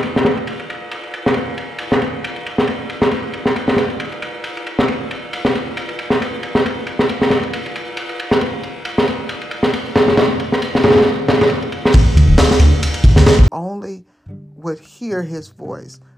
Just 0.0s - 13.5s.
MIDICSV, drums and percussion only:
0, 0, Header, 1, 2, 480
1, 0, Start_track
1, 0, Tempo, 441176
1, 1473, Time_signature, 4, 2, 24, 8
1, 14666, End_track
2, 0, Start_track
2, 0, Title_t, "Drums"
2, 29, Note_on_c, 9, 51, 83
2, 138, Note_off_c, 9, 51, 0
2, 176, Note_on_c, 9, 38, 39
2, 269, Note_off_c, 9, 38, 0
2, 269, Note_on_c, 9, 38, 39
2, 285, Note_on_c, 9, 51, 60
2, 378, Note_off_c, 9, 38, 0
2, 393, Note_off_c, 9, 51, 0
2, 406, Note_on_c, 9, 51, 44
2, 512, Note_off_c, 9, 51, 0
2, 512, Note_on_c, 9, 51, 86
2, 621, Note_off_c, 9, 51, 0
2, 647, Note_on_c, 9, 51, 43
2, 756, Note_off_c, 9, 51, 0
2, 760, Note_on_c, 9, 51, 67
2, 868, Note_off_c, 9, 51, 0
2, 993, Note_on_c, 9, 51, 84
2, 1102, Note_off_c, 9, 51, 0
2, 1125, Note_on_c, 9, 51, 40
2, 1234, Note_off_c, 9, 51, 0
2, 1236, Note_on_c, 9, 51, 64
2, 1345, Note_off_c, 9, 51, 0
2, 1374, Note_on_c, 9, 38, 49
2, 1458, Note_on_c, 9, 51, 84
2, 1483, Note_off_c, 9, 38, 0
2, 1567, Note_off_c, 9, 51, 0
2, 1714, Note_on_c, 9, 51, 67
2, 1823, Note_off_c, 9, 51, 0
2, 1942, Note_on_c, 9, 51, 90
2, 2050, Note_off_c, 9, 51, 0
2, 2087, Note_on_c, 9, 38, 46
2, 2195, Note_off_c, 9, 38, 0
2, 2195, Note_on_c, 9, 51, 62
2, 2304, Note_off_c, 9, 51, 0
2, 2440, Note_on_c, 9, 51, 91
2, 2549, Note_off_c, 9, 51, 0
2, 2568, Note_on_c, 9, 51, 43
2, 2677, Note_off_c, 9, 51, 0
2, 2680, Note_on_c, 9, 51, 72
2, 2789, Note_off_c, 9, 51, 0
2, 2810, Note_on_c, 9, 38, 40
2, 2908, Note_on_c, 9, 51, 78
2, 2919, Note_off_c, 9, 38, 0
2, 3017, Note_off_c, 9, 51, 0
2, 3150, Note_on_c, 9, 51, 71
2, 3259, Note_off_c, 9, 51, 0
2, 3282, Note_on_c, 9, 38, 54
2, 3387, Note_on_c, 9, 51, 87
2, 3391, Note_off_c, 9, 38, 0
2, 3496, Note_off_c, 9, 51, 0
2, 3628, Note_on_c, 9, 51, 65
2, 3737, Note_off_c, 9, 51, 0
2, 3760, Note_on_c, 9, 38, 37
2, 3869, Note_off_c, 9, 38, 0
2, 3873, Note_on_c, 9, 51, 79
2, 3982, Note_off_c, 9, 51, 0
2, 4002, Note_on_c, 9, 38, 37
2, 4097, Note_off_c, 9, 38, 0
2, 4097, Note_on_c, 9, 38, 36
2, 4112, Note_on_c, 9, 51, 71
2, 4205, Note_off_c, 9, 38, 0
2, 4221, Note_off_c, 9, 51, 0
2, 4242, Note_on_c, 9, 51, 41
2, 4349, Note_off_c, 9, 51, 0
2, 4349, Note_on_c, 9, 51, 82
2, 4458, Note_off_c, 9, 51, 0
2, 4483, Note_on_c, 9, 51, 45
2, 4591, Note_off_c, 9, 51, 0
2, 4593, Note_on_c, 9, 51, 69
2, 4702, Note_off_c, 9, 51, 0
2, 4828, Note_on_c, 9, 51, 85
2, 4937, Note_off_c, 9, 51, 0
2, 4972, Note_on_c, 9, 51, 43
2, 5076, Note_off_c, 9, 51, 0
2, 5076, Note_on_c, 9, 51, 63
2, 5184, Note_off_c, 9, 51, 0
2, 5208, Note_on_c, 9, 38, 51
2, 5311, Note_on_c, 9, 51, 85
2, 5317, Note_off_c, 9, 38, 0
2, 5420, Note_off_c, 9, 51, 0
2, 5557, Note_on_c, 9, 51, 67
2, 5666, Note_off_c, 9, 51, 0
2, 5799, Note_on_c, 9, 51, 93
2, 5908, Note_off_c, 9, 51, 0
2, 5927, Note_on_c, 9, 38, 43
2, 6036, Note_off_c, 9, 38, 0
2, 6041, Note_on_c, 9, 51, 66
2, 6150, Note_off_c, 9, 51, 0
2, 6276, Note_on_c, 9, 51, 92
2, 6385, Note_off_c, 9, 51, 0
2, 6405, Note_on_c, 9, 51, 42
2, 6514, Note_off_c, 9, 51, 0
2, 6514, Note_on_c, 9, 51, 65
2, 6623, Note_off_c, 9, 51, 0
2, 6641, Note_on_c, 9, 38, 38
2, 6749, Note_off_c, 9, 38, 0
2, 6765, Note_on_c, 9, 51, 84
2, 6874, Note_off_c, 9, 51, 0
2, 6995, Note_on_c, 9, 51, 63
2, 7103, Note_off_c, 9, 51, 0
2, 7127, Note_on_c, 9, 38, 49
2, 7235, Note_off_c, 9, 38, 0
2, 7243, Note_on_c, 9, 51, 80
2, 7352, Note_off_c, 9, 51, 0
2, 7470, Note_on_c, 9, 51, 71
2, 7578, Note_off_c, 9, 51, 0
2, 7607, Note_on_c, 9, 38, 39
2, 7716, Note_off_c, 9, 38, 0
2, 7717, Note_on_c, 9, 51, 81
2, 7825, Note_off_c, 9, 51, 0
2, 7850, Note_on_c, 9, 38, 41
2, 7947, Note_off_c, 9, 38, 0
2, 7947, Note_on_c, 9, 38, 37
2, 7954, Note_on_c, 9, 51, 72
2, 8055, Note_off_c, 9, 38, 0
2, 8063, Note_off_c, 9, 51, 0
2, 8086, Note_on_c, 9, 51, 43
2, 8195, Note_off_c, 9, 51, 0
2, 8196, Note_on_c, 9, 51, 85
2, 8305, Note_off_c, 9, 51, 0
2, 8333, Note_on_c, 9, 51, 45
2, 8438, Note_off_c, 9, 51, 0
2, 8438, Note_on_c, 9, 51, 70
2, 8546, Note_off_c, 9, 51, 0
2, 8670, Note_on_c, 9, 51, 82
2, 8779, Note_off_c, 9, 51, 0
2, 8803, Note_on_c, 9, 51, 42
2, 8911, Note_off_c, 9, 51, 0
2, 8916, Note_on_c, 9, 51, 70
2, 9025, Note_off_c, 9, 51, 0
2, 9045, Note_on_c, 9, 38, 52
2, 9150, Note_on_c, 9, 51, 89
2, 9154, Note_off_c, 9, 38, 0
2, 9259, Note_off_c, 9, 51, 0
2, 9393, Note_on_c, 9, 51, 61
2, 9502, Note_off_c, 9, 51, 0
2, 9628, Note_on_c, 9, 51, 82
2, 9737, Note_off_c, 9, 51, 0
2, 9772, Note_on_c, 9, 38, 49
2, 9874, Note_on_c, 9, 51, 70
2, 9880, Note_off_c, 9, 38, 0
2, 9983, Note_off_c, 9, 51, 0
2, 10108, Note_on_c, 9, 51, 78
2, 10217, Note_off_c, 9, 51, 0
2, 10243, Note_on_c, 9, 51, 41
2, 10347, Note_off_c, 9, 51, 0
2, 10347, Note_on_c, 9, 51, 63
2, 10456, Note_off_c, 9, 51, 0
2, 10476, Note_on_c, 9, 38, 41
2, 10584, Note_off_c, 9, 38, 0
2, 10591, Note_on_c, 9, 51, 91
2, 10700, Note_off_c, 9, 51, 0
2, 10832, Note_on_c, 9, 38, 97
2, 10833, Note_on_c, 9, 51, 73
2, 10941, Note_off_c, 9, 38, 0
2, 10941, Note_off_c, 9, 51, 0
2, 10967, Note_on_c, 9, 38, 53
2, 11069, Note_off_c, 9, 38, 0
2, 11069, Note_on_c, 9, 38, 109
2, 11071, Note_on_c, 9, 51, 76
2, 11178, Note_off_c, 9, 38, 0
2, 11179, Note_off_c, 9, 51, 0
2, 11311, Note_on_c, 9, 51, 68
2, 11420, Note_off_c, 9, 51, 0
2, 11450, Note_on_c, 9, 38, 33
2, 11553, Note_on_c, 9, 51, 90
2, 11559, Note_off_c, 9, 38, 0
2, 11662, Note_off_c, 9, 51, 0
2, 11696, Note_on_c, 9, 38, 41
2, 11787, Note_on_c, 9, 51, 67
2, 11794, Note_off_c, 9, 38, 0
2, 11794, Note_on_c, 9, 38, 92
2, 11864, Note_off_c, 9, 38, 0
2, 11864, Note_off_c, 9, 51, 0
2, 11864, Note_on_c, 9, 38, 95
2, 11864, Note_on_c, 9, 51, 60
2, 11924, Note_off_c, 9, 38, 0
2, 11924, Note_on_c, 9, 38, 91
2, 11928, Note_off_c, 9, 51, 0
2, 11928, Note_on_c, 9, 51, 66
2, 11981, Note_off_c, 9, 38, 0
2, 11981, Note_on_c, 9, 38, 83
2, 11990, Note_off_c, 9, 51, 0
2, 11990, Note_on_c, 9, 51, 61
2, 12090, Note_off_c, 9, 38, 0
2, 12098, Note_off_c, 9, 51, 0
2, 12277, Note_on_c, 9, 38, 111
2, 12279, Note_on_c, 9, 51, 75
2, 12386, Note_off_c, 9, 38, 0
2, 12388, Note_off_c, 9, 51, 0
2, 12413, Note_on_c, 9, 51, 70
2, 12418, Note_on_c, 9, 38, 100
2, 12507, Note_off_c, 9, 51, 0
2, 12507, Note_on_c, 9, 51, 80
2, 12526, Note_off_c, 9, 38, 0
2, 12616, Note_off_c, 9, 51, 0
2, 12646, Note_on_c, 9, 51, 42
2, 12752, Note_off_c, 9, 51, 0
2, 12752, Note_on_c, 9, 51, 61
2, 12861, Note_off_c, 9, 51, 0
2, 12898, Note_on_c, 9, 38, 50
2, 12990, Note_on_c, 9, 51, 93
2, 12993, Note_on_c, 9, 36, 102
2, 13006, Note_off_c, 9, 38, 0
2, 13099, Note_off_c, 9, 51, 0
2, 13101, Note_off_c, 9, 36, 0
2, 13240, Note_on_c, 9, 51, 74
2, 13349, Note_off_c, 9, 51, 0
2, 13469, Note_on_c, 9, 38, 120
2, 13476, Note_on_c, 9, 51, 92
2, 13578, Note_off_c, 9, 38, 0
2, 13585, Note_off_c, 9, 51, 0
2, 13611, Note_on_c, 9, 38, 47
2, 13704, Note_on_c, 9, 51, 76
2, 13720, Note_off_c, 9, 38, 0
2, 13813, Note_off_c, 9, 51, 0
2, 13955, Note_on_c, 9, 51, 85
2, 14064, Note_off_c, 9, 51, 0
2, 14079, Note_on_c, 9, 51, 45
2, 14186, Note_on_c, 9, 36, 94
2, 14187, Note_off_c, 9, 51, 0
2, 14188, Note_on_c, 9, 51, 73
2, 14295, Note_off_c, 9, 36, 0
2, 14297, Note_off_c, 9, 51, 0
2, 14320, Note_on_c, 9, 38, 43
2, 14429, Note_off_c, 9, 38, 0
2, 14432, Note_on_c, 9, 38, 116
2, 14432, Note_on_c, 9, 51, 82
2, 14541, Note_off_c, 9, 38, 0
2, 14541, Note_off_c, 9, 51, 0
2, 14567, Note_on_c, 9, 36, 96
2, 14666, Note_off_c, 9, 36, 0
2, 14666, End_track
0, 0, End_of_file